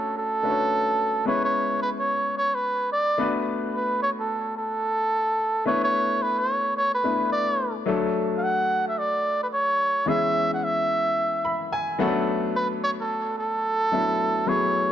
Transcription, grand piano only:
Already playing: A3 C#4 D4 F#4 C#5
0.43 A3 C#4 D4 F#4 B4
0.51 C#5
1.25 G#3 B3 C#4 E4 B4
3.18 A3 B3 D4 F#4 B4
5.66 A3 B3 D4 E4 B4
7.04 A3 B3 D4 E4 B4
7.86 F#3 A3 D4 A4
10.06 E3 G#3 B3 C#4 G#4
11.45 B5
11.72 G#5
11.99 F#3 A3 B3 C#4 A4 F#5
12.07 D4
13.92 F#3 A3 B3 D4 E4
14.46 F#3 A3 B3 E4 G#4

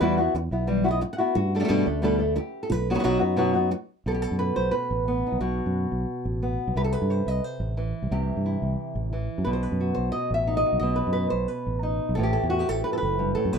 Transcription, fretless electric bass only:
0.01 E2
0.34 E2
0.51 B1
1.36 G2
1.70 G2
1.87 D2
2.71 B1
3.05 B1
3.22 F#2
4.06 B1
4.31 F#2
4.57 B1
4.91 A1
5.32 B1
5.41 B1
5.66 F#2
5.92 B1
6.25 A1
6.68 B1
6.76 C2
7.02 G2
7.27 C2
7.60 A1
8.02 C2
8.11 C2
8.37 G2
8.62 C2
8.95 A1
9.38 F#2
9.47 B1
9.72 F#2
9.97 B1
10.31 A1
10.73 B1
10.81 B1
11.07 F#2
11.32 B1
11.67 A1
12.09 B1
12.18 A1
12.43 E2
12.69 A1
13.03 F#1
13.45 F#2
13.54 B1

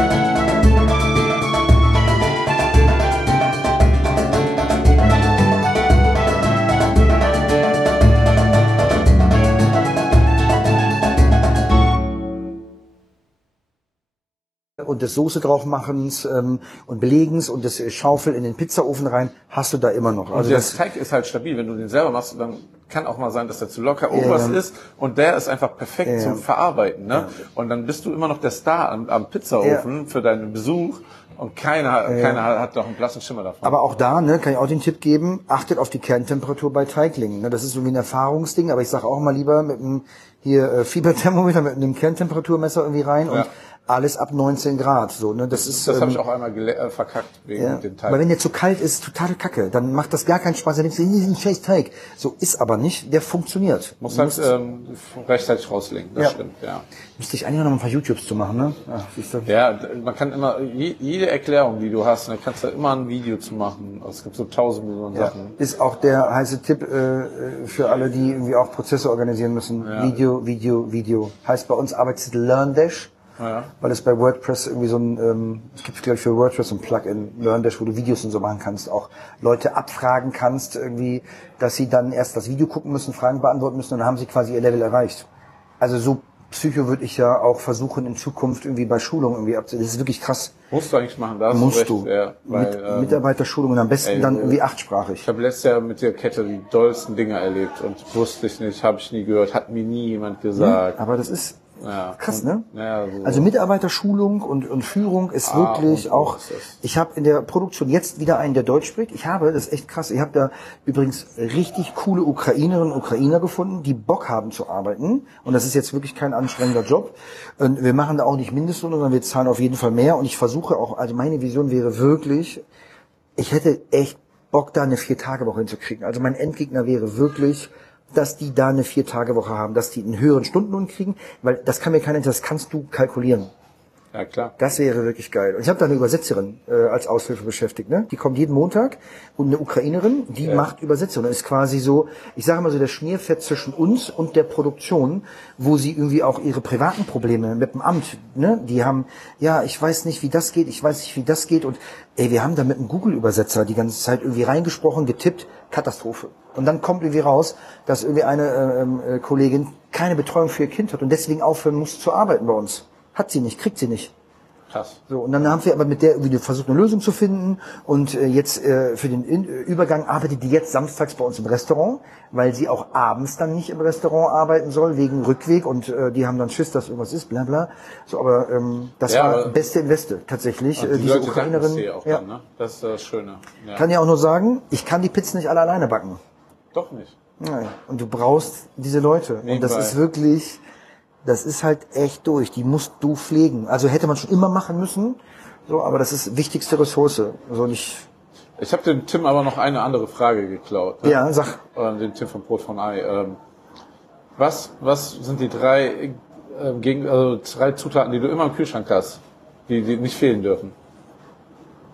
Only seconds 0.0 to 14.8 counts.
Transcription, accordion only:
Already playing: F#5
0.38 E5
0.65 A5
0.79 C#6
0.89 D6
1.43 C#6
1.95 B5
2.49 A5
3.02 G5
4.87 F#5
5.01 E5
5.12 A5
5.64 F#5
6.17 E5
6.70 F#5
6.97 E5
7.22 D5
9.32 C#5
9.74 E5
9.85 G#5
10.27 A5
10.52 B5
10.67 A5
11.71 C#6

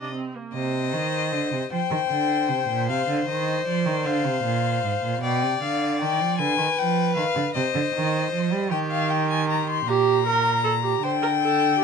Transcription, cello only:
Already playing: C3
0.54 C3
0.93 D#3
1.32 D3
1.52 C3
1.71 F3
1.91 D#3
2.10 D3
2.49 C3
2.69 A#2
2.89 C3
3.09 D3
3.28 D#3
3.66 F3
3.86 D#3
4.05 D3
4.25 C3
4.45 A#2
4.84 G#2
5.03 A#2
5.22 B2
5.43 C3
5.63 D3
6.01 D#3
6.20 F3
6.39 D3
6.58 D#3
6.78 F3
7.16 D#3
7.35 D3
7.56 C3
7.75 D3
7.94 D#3
8.33 F3
8.53 G3
8.72 D#3
9.87 A#2
11.02 D3

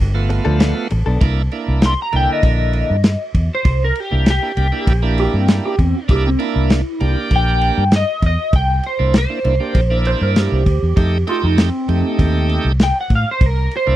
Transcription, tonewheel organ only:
0.14 A3 B3 F4
1.21 A#3 D4 E4
1.52 A#3 D4 E4
2.12 D3 A#3 E4
4.11 A#3 D4 E4
4.42 A#3 D4 E4
4.57 A#3 D4 G4
4.72 A#3 D4 E4
5.02 A#3 D4 E4
6.08 A#3 D4 E4
6.39 A#3 D4 E4
7.00 A#3 D4 G4
8.99 A#3 D4 E4
9.29 A#3 D4 E4
9.44 A#3 D4 E4
9.60 A#3 D4 G4
9.90 A#3 D4 E4
10.96 A3 D#4 G4
11.27 A3 D#4 G4
11.88 A3 D#4 G4
13.87 A#3 D4 E4

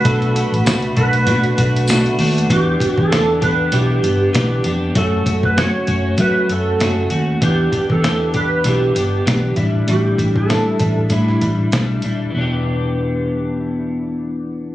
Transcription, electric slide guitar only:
0.06 A4
0.97 B4
2.52 G4
2.88 F#4
2.99 A4
3.44 B4
3.74 G4
4.98 A4
5.45 B4
5.59 C#5
6.21 B4
6.51 A4
7.44 G4
7.92 A4
8.37 B4
8.67 G4
9.90 G4
10.37 A4
11.12 E4

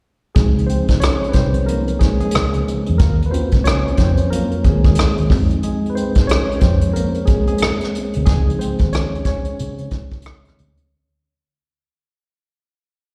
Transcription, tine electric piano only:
0.35 F3 G#3 C4 D#4 G#4
0.67 C4 C5
1.00 C#4 C#5
1.29 B4
1.34 C4 C5
1.66 F3 A#3 C4 D#4 A#4
1.99 G#3 G#4
2.21 G#3 G#4
2.98 A#3 A#4
3.26 B4
3.31 C4 C#4 F4 F#4 C5
3.64 C#4 C#5
3.98 C4 C5
4.30 F#3 A#3 C#4 F4 A#4
4.65 G#3 G#4
4.85 G#3 G#4
5.30 G#3 C4 D#4
5.63 G#3 G#4
5.90 B4
5.95 C4 C5
6.22 C5
6.27 C#4 C#5
6.60 C4 C5
6.93 A#3 A#4
7.25 G#3 G#4
7.48 G#3 G#4
8.25 F3 G#3 C4 D#4 G#4
8.59 C4 C5
8.93 C#4 C#5
9.26 C#4 C#5

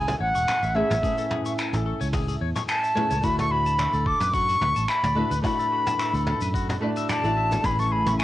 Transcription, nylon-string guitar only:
Already playing: A3 C#4 E4 B4 G#5
0.75 A3 C#4 E4 G#4 B4
1.01 A3 C#4 E4 G#5
1.05 B4
2.95 A3 C#4 E4 G#4 B4
3.21 A3 D4 E4 F#4
3.25 B4
5.15 A3 D4 E4 F#4 B4
5.42 A3 D4 E4 F#4
5.46 B4
6.80 A3 D4 E4 F#4 D5
7.23 A3 D4 E4 F#4 D5
7.62 A3 C#4 E4 G#5
7.66 B4

